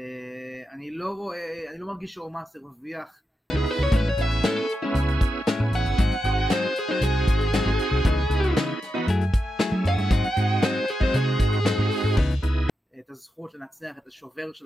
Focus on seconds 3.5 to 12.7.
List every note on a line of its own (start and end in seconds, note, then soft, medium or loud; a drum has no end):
3.50 3.64 C#2 medium
3.50 3.92 B3 medium
3.50 3.92 D#4 medium
3.50 3.92 E4 medium
3.50 3.92 G#4 medium
3.50 3.88 C#5 medium
3.50 3.88 D#5 medium
3.50 3.87 B5 medium
3.57 3.71 G#4 medium
3.66 open hi-hat medium
3.71 3.83 B4 medium
3.79 3.90 C#2 medium
3.83 3.96 C#5 medium
3.92 4.14 A1 loud
3.92 4.08 A2 medium
3.92 4.08 G#3 medium
3.92 4.09 C#4 medium
3.92 4.09 E4 medium
3.92 5.97 C#5 medium
3.92 5.97 E5 medium
3.92 8.01 G#5 medium
3.92 kick loud
3.92 closed hi-hat medium
3.96 4.07 B4 medium
4.09 4.21 C#5 medium
4.17 4.39 A1 medium
4.17 4.67 B3 medium
4.17 4.67 C#4 medium
4.17 4.67 E4 medium
4.17 4.67 G#4 medium
4.17 closed hi-hat medium
4.21 4.45 E5 medium
4.31 closed hi-hat soft
4.43 4.59 A2 medium
4.43 4.60 G#3 medium
4.43 4.60 C#4 medium
4.43 4.60 E4 medium
4.43 4.71 A4 medium
4.43 snare loud
4.43 closed hi-hat medium
4.69 closed hi-hat medium
4.82 4.99 G#3 soft
4.82 5.42 B3 medium
4.82 5.42 C#4 medium
4.82 4.99 C#4 medium
4.82 4.98 E4 medium
4.82 5.42 E4 medium
4.82 5.42 G#4 medium
4.94 5.16 C#2 medium
4.94 closed hi-hat medium
5.08 closed hi-hat soft
5.21 kick medium
5.21 closed hi-hat medium
5.47 5.63 A2 medium
5.47 5.63 G#3 medium
5.47 5.64 C#4 medium
5.47 5.64 E4 medium
5.47 snare loud
5.47 closed hi-hat medium
5.60 5.70 A2 medium
5.60 5.99 B3 medium
5.60 5.98 C#4 medium
5.60 5.98 E4 medium
5.60 5.98 G#4 medium
5.72 5.83 A1 medium
5.72 6.49 F#5 loud
5.72 closed hi-hat medium
5.85 5.96 G1 medium
5.85 closed hi-hat soft
5.98 6.09 G#1 medium
5.98 6.14 G#2 medium
5.98 6.14 F#3 medium
5.98 6.15 C4 medium
5.98 6.15 D#4 medium
5.98 8.03 C5 medium
5.98 8.03 F#5 medium
5.98 kick loud
5.98 closed hi-hat medium
6.11 closed hi-hat soft
6.24 6.45 G#1 medium
6.24 6.74 C4 medium
6.24 6.74 D#4 medium
6.24 6.74 F#4 medium
6.24 6.74 G#4 medium
6.24 closed hi-hat medium
6.50 6.66 G#2 medium
6.50 6.66 F#3 medium
6.50 6.66 C4 medium
6.50 6.67 D#4 medium
6.50 6.76 C5 medium
6.50 snare loud
6.50 closed hi-hat medium
6.76 6.90 G#4 medium
6.76 closed hi-hat medium
6.89 7.06 F#3 soft
6.89 7.48 C4 medium
6.89 7.05 C4 soft
6.89 7.04 D#4 soft
6.89 7.48 D#4 medium
6.89 7.48 F#4 medium
6.89 7.48 G#4 medium
6.89 7.02 C5 medium
7.01 7.23 C2 medium
7.01 8.53 G#4 loud
7.01 closed hi-hat medium
7.27 7.60 G#1 medium
7.27 kick medium
7.27 closed hi-hat medium
7.41 closed hi-hat soft
7.53 7.69 G#2 medium
7.53 7.69 F#3 medium
7.53 7.70 C4 medium
7.53 7.70 D#4 medium
7.53 snare loud
7.53 closed hi-hat medium
7.65 7.76 G#1 medium
7.65 8.05 C4 medium
7.65 8.05 D#4 medium
7.65 8.05 F#4 medium
7.65 8.05 G#4 medium
7.79 closed hi-hat medium
7.91 8.02 C2 loud
8.05 8.26 C#2 loud
8.05 8.21 C#3 medium
8.05 8.21 E3 medium
8.05 8.21 B3 medium
8.05 8.22 D#4 medium
8.05 9.08 C#5 medium
8.05 9.07 D#5 medium
8.05 9.08 B5 medium
8.05 kick loud
8.05 closed hi-hat medium
8.30 8.51 C#2 loud
8.30 8.79 B3 medium
8.30 8.79 D#4 medium
8.30 8.80 E4 medium
8.30 8.80 G#4 medium
8.30 closed hi-hat medium
8.44 closed hi-hat soft
8.56 8.72 C#3 medium
8.56 8.72 E3 medium
8.56 8.73 B3 medium
8.56 8.73 D#4 loud
8.56 snare loud
8.56 closed hi-hat medium
8.82 snare soft
8.82 closed hi-hat medium
8.94 9.07 B3 medium
8.94 9.08 B3 medium
8.94 9.07 D#4 medium
8.94 9.08 D#4 medium
8.94 9.07 E4 medium
8.94 9.07 F#4 medium
8.98 9.08 E3 soft
9.07 9.29 F#2 medium
9.07 9.23 F#3 medium
9.07 9.24 A3 medium
9.07 10.11 A3 medium
9.07 9.24 E4 medium
9.07 9.25 G#4 medium
9.07 10.11 E5 medium
9.07 10.10 G#5 medium
9.07 closed hi-hat medium
9.21 closed hi-hat soft
9.34 kick medium
9.34 closed hi-hat medium
9.59 9.75 F#3 medium
9.59 9.75 A3 medium
9.59 9.76 E4 medium
9.59 9.76 G#4 medium
9.59 snare loud
9.59 closed hi-hat medium
9.71 9.83 F#3 medium
9.71 10.10 A3 medium
9.71 10.11 C#4 medium
9.71 10.10 E4 medium
9.71 10.10 G#4 medium
9.84 9.96 F#2 medium
9.84 10.62 F#5 loud
9.84 closed hi-hat medium
9.97 10.08 G2 medium
9.97 closed hi-hat soft
10.11 10.26 G#2 medium
10.11 10.22 G#2 loud
10.11 10.27 F#3 medium
10.11 10.27 C4 medium
10.11 10.27 D#4 medium
10.11 12.15 C5 medium
10.11 12.15 F#5 medium
10.11 12.15 G#5 medium
10.11 kick loud
10.11 closed hi-hat medium
10.24 closed hi-hat soft
10.36 10.58 G#2 medium
10.36 10.86 G#3 medium
10.36 10.86 C4 medium
10.36 10.86 D#4 medium
10.36 10.86 F#4 medium
10.36 closed hi-hat medium
10.62 10.78 G#2 medium
10.62 10.78 F#3 medium
10.62 10.79 C4 medium
10.62 10.79 D#4 medium
10.62 10.89 C5 loud
10.62 snare loud
10.62 closed hi-hat medium
10.88 11.02 G#4 medium
10.88 closed hi-hat medium
11.00 11.18 F#3 soft
11.00 11.60 G#3 medium
11.00 11.60 C4 medium
11.00 11.17 C4 soft
11.00 11.16 D#4 medium
11.00 11.60 D#4 medium
11.00 11.60 F#4 medium
11.00 11.15 C5 medium
11.00 kick medium
11.14 11.35 C3 medium
11.14 12.15 G#4 loud
11.14 closed hi-hat medium
11.39 11.72 G#2 medium
11.39 kick medium
11.39 closed hi-hat medium
11.53 closed hi-hat soft
11.65 11.81 G#2 medium
11.65 11.81 F#3 medium
11.65 11.82 C4 medium
11.65 11.82 D#4 medium
11.65 snare loud
11.65 closed hi-hat medium
11.78 11.89 G#2 loud
11.78 12.17 G#3 medium
11.78 12.17 C4 medium
11.78 12.17 D#4 medium
11.78 12.17 F#4 medium
11.91 open hi-hat medium
12.04 12.15 G#2 loud
12.17 12.38 C#2 medium
12.17 12.33 C#3 medium
12.17 12.33 E3 medium
12.17 12.33 B3 medium
12.17 12.34 D#4 medium
12.17 kick loud
12.17 crash medium
12.30 closed hi-hat soft
12.42 12.64 C#2 medium
12.42 12.70 B3 medium
12.42 12.70 D#4 medium
12.42 12.70 E4 medium
12.42 12.70 G#4 medium
12.42 closed hi-hat medium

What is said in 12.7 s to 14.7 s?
את הזכות לנצח את השובר של